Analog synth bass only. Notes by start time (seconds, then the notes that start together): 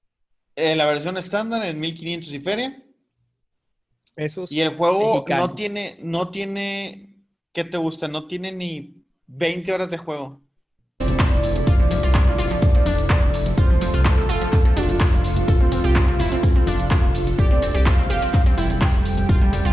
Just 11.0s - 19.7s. Already playing: F1
11.32 F1
11.67 F1
12.03 C2
12.39 F1
12.86 F1
13.22 F1
13.58 F1
13.94 C2
14.29 F1
14.77 F1
15.13 F1
15.48 F1
15.84 C2
16.20 F1
16.67 F1
17.03 F1
17.39 F1
17.75 C2
18.10 F1
18.58 F1
18.94 F1
19.29 F1
19.65 C2